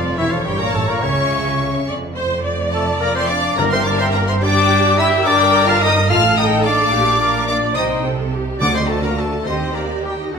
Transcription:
Already playing: double bass section F1, cello section F2, oboe F4, clarinet F4, violin section A4 F5, viola section D5
0.15 double bass section E1, cello section E2, french horn section E3, oboe E4, clarinet E4, violin section G4 E5, viola section C#5, flute E5
0.31 cello section F2, french horn section F3, oboe F4, clarinet F4, violin section A4 F5, flute F5
0.45 double bass section G1, cello section G2, french horn section G3, oboe G4, clarinet G4, violin section A#4 G5, flute G5
0.58 cello section A#2, french horn section A#3, oboe A#4, clarinet A#4, violin section D5 A#5
0.63 flute A#5
0.73 double bass section A1, cello section A2, french horn section A3, clarinet A4, oboe A4, violin section C#5 A5, flute A5
0.88 cello section A#2, french horn section A#3, oboe A#4, clarinet A#4, violin section D5 A#5, flute A#5
1.01 double bass section C#2, cello section C#3, french horn section C#4, oboe C#5, clarinet C#5, violin section E5 C#6, flute C#6
1.87 double bass section F1, cello section F2, viola section D5
2.16 viola section C5
2.44 viola section D5
2.72 french horn section A3, clarinet A4, oboe A4, violin section D5 A5, flute A5
3.00 french horn section A#3, clarinet A#4, oboe A#4, violin section D5 A#5, flute A#5
3.15 french horn section C4, clarinet C5, oboe C5, violin section E5 C6, flute C6
3.29 french horn section D4, clarinet D5, oboe D5, violin section F5 D6, flute D6
3.56 double bass section G1, cello section G2, timpani G2, french horn section A#3, viola section A#4, oboe A#4, clarinet A#4, violin section D5 A#5, flute A#5
3.71 french horn section C4, oboe C5, clarinet C5, violin section E5 C6, flute C6
3.85 french horn section D4, clarinet D5, oboe D5, violin section F5 D6, flute D6
4.00 french horn section C4, clarinet C5, oboe C5, violin section E5 C6, flute C6
4.13 french horn section A#3, clarinet A#4, oboe A#4, violin section D5 A#5, flute A#5
4.28 french horn section C4, clarinet C5, oboe C5, violin section E5 C6, flute C6
4.42 french horn section D4, viola section G4, clarinet D5, oboe D5, violin section G5 D6, flute D6
4.97 french horn section E4, clarinet E5, oboe E5, violin section G5 E6, flute E6
5.25 double bass section G1, cello section G2, french horn section D4, viola section A#4, clarinet D5, oboe D5, violin section G5 D6, flute D6
5.66 french horn section F4, clarinet F5, oboe F5, violin section A5 F6, flute F6
5.82 french horn section D#4, clarinet D#5, oboe D#5, violin section G5 D#6, flute D#6
6.09 double bass section A1, cello section A2, french horn section F4, viola section A4, oboe F5, clarinet F5, violin section A5 F6, flute F6
6.37 french horn section D#4, oboe D#5, clarinet D#5, violin section G5 D#6, flute D#6
6.64 french horn section D4, clarinet D5, oboe D5, violin section F5 D6, flute D6
6.92 double bass section A#1, cello section A#2, viola section G4
7.21 viola section A#4
7.48 french horn section D4, clarinet D5, oboe D5, viola section D5, violin section F5 D6, flute D6
7.74 double bass section C2, cello section C3, french horn section D#4, viola section C5, clarinet D#5, oboe D#5, violin section G5 D#6, flute D#6
8.05 viola section A4
8.33 viola section G4
8.59 double bass section D2, timpani D3, cello section D3, french horn section D4, viola section F#4, clarinet D5, oboe D5, violin section F#5 D6, flute D6
8.73 french horn section C4, clarinet C5, oboe C5, violin section D#5 C6, flute C6
8.87 french horn section A3, clarinet A4, oboe A4, violin section C5 A5, flute A5
9.02 clarinet A#4, oboe A#4, violin section D5 A#5, flute A#5
9.06 french horn section A#3
9.15 french horn section A3, clarinet A4, oboe A4, violin section C5 A5, flute A5
9.44 double bass section D#2, cello section D#3, french horn section C4, viola section G4, clarinet C5, oboe C5, violin section D#5 C6, flute C6
9.72 french horn section A#3, clarinet A#4, oboe A#4, violin section D5 A#5, flute A#5
10.03 french horn section G3, clarinet G4, oboe G4, violin section A#4 G5, flute G5
10.17 clarinet D#4, violin section G4 D#5, flute D#5
10.22 french horn section D#3, oboe D#4
10.32 double bass section D2, cello section D3, clarinet F#4, violin section A4 F#5, viola section A4, flute F#5

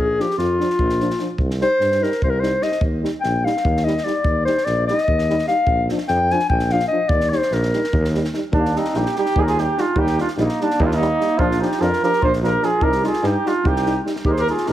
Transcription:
Already playing: tuba A#1
0.00 clarinet G#4
0.18 trombone F3, euphonium D4, clarinet G4, snare
0.31 snare
0.38 tuba F2, clarinet F4, snare
0.59 trombone F3, euphonium D4, snare
0.70 snare
0.79 tuba A#1, kick
0.89 snare
1.00 trombone F3, euphonium D4, snare
1.10 snare
1.19 trombone F3, euphonium D4, snare
1.38 tuba C2, kick
1.51 snare
1.60 trombone G3, euphonium D#4, clarinet C5, snare
1.80 tuba G2, snare
1.92 snare
2.01 trombone G3, euphonium D#4, clarinet A#4, snare
2.12 snare
2.22 tuba C2, clarinet C5, kick
2.30 clarinet A#4
2.40 trombone G3, euphonium D#4, clarinet C5, snare
2.61 trombone G3, euphonium D#4, clarinet D#5, snare
2.72 snare
2.81 tuba D#2, kick
3.02 trombone G3, euphonium D#4, snare
3.21 tuba A#1, clarinet G5, snare
3.44 trombone G3, euphonium D#4, clarinet F5, snare
3.57 snare
3.64 tuba D#2, kick
3.77 snare
3.85 trombone G3, euphonium D#4, clarinet D#5, snare
3.98 snare
4.04 trombone G3, euphonium D#4, clarinet D5, snare
4.24 tuba D#2, kick
4.45 trombone G3, euphonium D#4, clarinet C5, snare
4.58 snare
4.65 tuba A#1, clarinet D5, snare
4.87 trombone G3, euphonium D#4, clarinet D#5, snare
4.98 snare
5.08 tuba D#2, kick
5.18 snare
5.29 trombone G3, euphonium D#4, snare
5.39 snare
5.46 trombone G3, euphonium D#4, clarinet F5, snare
5.66 tuba A#1, kick
5.89 trombone F3, euphonium D4, snare
5.98 snare
6.08 tuba F2, clarinet G5, snare
6.30 trombone F3, euphonium D4, clarinet G#5, snare
6.39 snare
6.50 tuba A#1, clarinet G5, kick
6.59 snare
6.70 trombone F3, euphonium D4, clarinet F5, snare
6.80 snare
6.88 euphonium D4, clarinet D#5
6.92 trombone F3
7.09 tuba D#2, clarinet D5, kick
7.21 snare
7.30 trombone G3, euphonium D#4, clarinet C5, snare
7.42 snare
7.51 tuba A#1, clarinet A#4, snare
7.63 snare
7.73 trombone G3, euphonium D#4, snare
7.84 snare
7.93 tuba D#2, kick
8.05 snare
8.14 trombone G3, euphonium D#4, snare
8.24 snare
8.33 trombone G3, euphonium D#4, snare
8.52 tuba D#2, trombone G3, clarinet A#3, flugelhorn D4, euphonium D#4, kick
8.65 snare
8.75 trombone G3, clarinet C4, euphonium D#4, flugelhorn D#4, snare
8.85 snare
8.94 tuba A#1, trombone G3, euphonium D#4, clarinet D#4, flugelhorn G4, snare
9.06 snare
9.16 trombone G3, clarinet D#4, euphonium D#4, flugelhorn G4, snare
9.26 snare
9.36 tuba D#2, trombone G3, euphonium D#4, clarinet D#4, flugelhorn G#4, kick
9.41 clarinet G4, flugelhorn A#4
9.47 clarinet F4, flugelhorn G#4, snare
9.57 trombone G3, euphonium D#4, clarinet D#4, flugelhorn G4, snare
9.77 trombone G3, clarinet D4, euphonium D#4, flugelhorn F4, snare
9.95 tuba D#2, trombone G3, clarinet D#4, euphonium D#4, flugelhorn G4, kick
10.07 snare
10.17 trombone G3, euphonium D#4, flugelhorn F4, snare
10.21 clarinet D4
10.28 snare
10.37 tuba A#1, trombone G3, clarinet A#3, euphonium D#4, flugelhorn D#4, snare
10.49 snare
10.61 trombone G3, clarinet A#3, flugelhorn D4, euphonium D#4, snare
10.70 snare
10.79 tuba D#2, trombone G3, clarinet A#3, euphonium D#4, flugelhorn D#4, kick
10.86 clarinet D4, flugelhorn F4
10.91 flugelhorn D#4, snare
10.98 trombone G3, clarinet A#3
11.02 euphonium D#4, snare
11.19 trombone G3, euphonium D#4, snare
11.38 tuba A#1, trombone F3, euphonium D4, clarinet D4, flugelhorn F4, kick
11.51 snare
11.59 trombone F3, euphonium D4, clarinet D#4, flugelhorn G4, snare
11.72 snare
11.79 tuba F2, trombone F3, euphonium D4, clarinet F4, flugelhorn A#4, snare
11.93 snare
12.02 trombone F3, euphonium D4, clarinet G4, flugelhorn A#4, snare
12.13 snare
12.20 tuba A#1, trombone F3, euphonium D4, clarinet F4, flugelhorn C5, kick
12.33 snare
12.41 trombone F3, euphonium D4, flugelhorn A#4, snare
12.45 clarinet G4
12.61 trombone F3, euphonium D4, flugelhorn G#4, snare
12.66 clarinet F4
12.81 tuba C2, trombone G3, euphonium D#4, clarinet G4, flugelhorn A#4, kick
12.92 snare
13.03 trombone G3, euphonium D#4, clarinet F4, flugelhorn G#4, snare
13.13 snare
13.21 tuba G2, trombone G3, euphonium D#4, snare
13.26 clarinet D#4, flugelhorn G4
13.45 trombone G3, clarinet D4, euphonium D#4, flugelhorn F4, snare
13.64 tuba C2, trombone G3, euphonium D#4, clarinet D#4, flugelhorn G4, kick
13.76 snare
13.85 trombone G3, euphonium D#4, snare
14.04 trombone G3, euphonium D#4, snare
14.16 snare
14.24 tuba D#2, trombone G3, euphonium D#4, clarinet G4, flugelhorn A#4, kick
14.29 clarinet G#4, flugelhorn C5
14.36 clarinet G4, flugelhorn A#4, snare
14.47 trombone G3, euphonium D#4, clarinet F4, flugelhorn G#4, snare
14.57 snare
14.66 tuba A#1, trombone G3, euphonium D#4, clarinet G4, flugelhorn A#4, snare

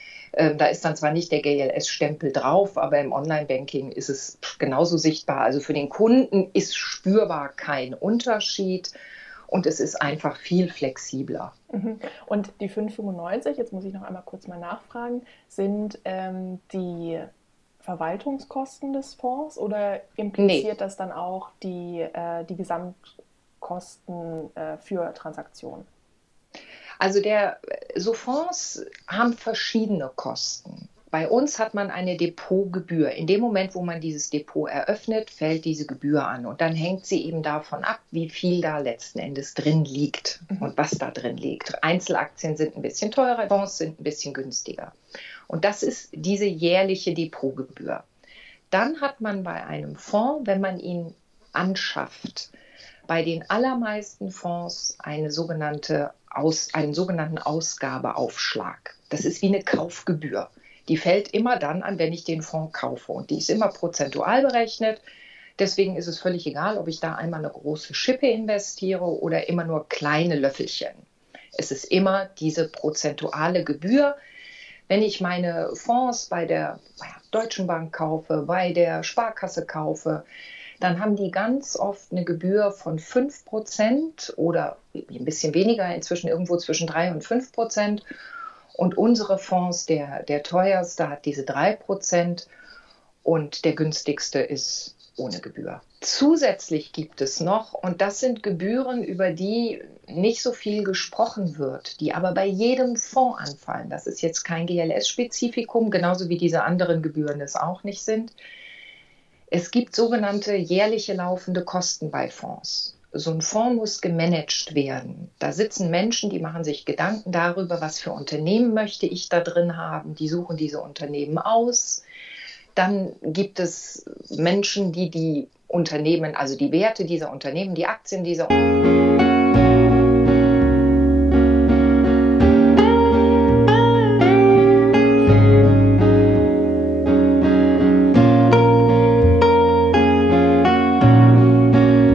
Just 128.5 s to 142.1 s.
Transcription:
Already playing: upright bass F2, steel-string acoustic guitar C#4 F4, clean electric guitar G#4
128.50 steel-string acoustic guitar A#3
128.82 steel-string acoustic guitar F3 A#3 C#4 F4
129.19 steel-string acoustic guitar A#3 C#4, clean electric guitar F#4
129.54 upright bass A#1, steel-string acoustic guitar A#2 D#3 A#3 C#4 F#4
129.89 steel-string acoustic guitar A#3 C#4 F#4
130.26 steel-string acoustic guitar D#3 A#3 C#4 F#4
130.62 upright bass C#2
131.32 steel-string acoustic guitar A#3 C#4 F#4
131.68 steel-string acoustic guitar D#3 A#3 C#4 F#4
132.04 steel-string acoustic guitar A#3 C#4 F#4
132.40 upright bass D#2, steel-string acoustic guitar D#3 A#3 C#4 G4
132.75 steel-string acoustic guitar A#3 C#4 G4, clean electric guitar A#4
133.11 steel-string acoustic guitar D#3 A#3 C#4 G4
133.48 upright bass A#1
133.68 clean electric guitar A#4
134.19 steel-string acoustic guitar A#3 C#4 G4, clean electric guitar G4
134.55 steel-string acoustic guitar D#3 A#3 C#4 G4
134.93 steel-string acoustic guitar A#3 C#4, clean electric guitar G#4
135.27 upright bass G#1, steel-string acoustic guitar G#2 C#3 F#3 C#4 D#4 G#4
135.64 steel-string acoustic guitar F#3 C#4 D#4 G#4
135.98 steel-string acoustic guitar F#3 C#4 D#4 G#4
136.35 upright bass D#2
137.06 steel-string acoustic guitar F#3 C#4 D#4 G#4
137.42 steel-string acoustic guitar F#3 C#4 D#4 G#4
137.78 steel-string acoustic guitar F#3 C#4 D#4 G#4
138.14 upright bass A#1, steel-string acoustic guitar A#2 F3 A#3 C#4 F4
138.50 steel-string acoustic guitar A#3 C#4 F4, clean electric guitar A#4
138.87 steel-string acoustic guitar F3 A#3 C#4 F4
139.22 upright bass F2
139.42 clean electric guitar A#4
139.94 steel-string acoustic guitar A#3 C#4 F4, clean electric guitar G#4
140.29 steel-string acoustic guitar F3 A#3 C#4 F4
140.65 steel-string acoustic guitar A#3 C#4, clean electric guitar F#4
141.01 upright bass A#1, steel-string acoustic guitar A#2 D#3 A#3 C#4 F#4
141.36 steel-string acoustic guitar A#3 C#4 F#4
141.72 steel-string acoustic guitar D#3 A#3 C#4 F#4
142.09 upright bass C#2

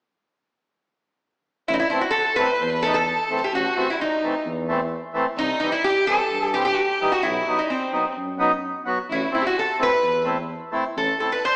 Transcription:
1.68 tuba A1, resonator guitar played with a steel bar E4, violin E4
1.74 resonator guitar played with a steel bar D#4
1.80 resonator guitar played with a steel bar E4, violin E4
1.90 accordion E3 A3 C4, resonator guitar played with a steel bar E4
2.01 resonator guitar played with a steel bar F#4
2.11 resonator guitar played with a steel bar A4
2.16 violin A4
2.36 accordion E3 A3 C4, resonator guitar played with a steel bar B4, violin B4
2.46 violin C5
2.54 violin B4
2.61 tuba E2, violin C5
2.70 violin B4
2.82 accordion E3 A3 D#4, resonator guitar played with a steel bar A4
2.94 resonator guitar played with a steel bar A4, violin A4
3.30 accordion E3 A3 C4
3.39 resonator guitar played with a steel bar A4
3.44 resonator guitar played with a steel bar G4
3.52 tuba A1, violin F#4, resonator guitar played with a steel bar F#4
3.76 accordion E3 A3 C4
3.90 resonator guitar played with a steel bar E4, violin E4
4.01 violin D#4, resonator guitar played with a steel bar D#4
4.23 accordion E3 A3 C4
4.46 tuba E2
4.69 accordion E3 A3 C4
5.14 accordion E3 A3 C4
5.38 tuba C2, violin D#4, resonator guitar played with a steel bar D#4
5.60 accordion E3 G3 C4, resonator guitar played with a steel bar D#4
5.72 resonator guitar played with a steel bar E4, violin E4
5.84 resonator guitar played with a steel bar G4, violin G4
6.07 accordion E3 G3 C4, violin A4, resonator guitar played with a steel bar A4
6.31 tuba G2
6.53 accordion E3 G3 C4, resonator guitar played with a steel bar G4, violin G4
6.65 resonator guitar played with a steel bar G4, violin G4
6.75 violin F#4
6.82 violin G4
7.00 accordion E3 G3 D#4
7.12 resonator guitar played with a steel bar F#4, violin F#4
7.23 tuba B1, resonator guitar played with a steel bar E4, violin E4
7.46 accordion F#3 B3 D#4
7.59 resonator guitar played with a steel bar D#4
7.70 violin C4, resonator guitar played with a steel bar C4
7.92 accordion F#3 B3 D#4
8.17 tuba F#2
8.38 accordion F#3 B3 D#4
8.85 accordion F#3 B3 F#4
9.09 tuba A1, violin E4, resonator guitar played with a steel bar E4
9.16 violin F#4
9.23 violin E4
9.31 accordion A3 C4 E4, violin E4, resonator guitar played with a steel bar E4
9.42 resonator guitar played with a steel bar G4
9.46 violin F#4, resonator guitar played with a steel bar F#4
9.58 violin A4, resonator guitar played with a steel bar A4
9.79 accordion A3 C4 E4, violin B4
9.83 resonator guitar played with a steel bar B4
10.03 tuba E2
10.24 accordion A3 C4 E4
10.71 accordion A3 C4 E4
10.96 tuba A1, resonator guitar played with a steel bar A4, violin A4
11.19 accordion A3 C4 E4, resonator guitar played with a steel bar A4, violin A4
11.32 resonator guitar played with a steel bar B4, violin B4
11.45 violin C5, resonator guitar played with a steel bar C5

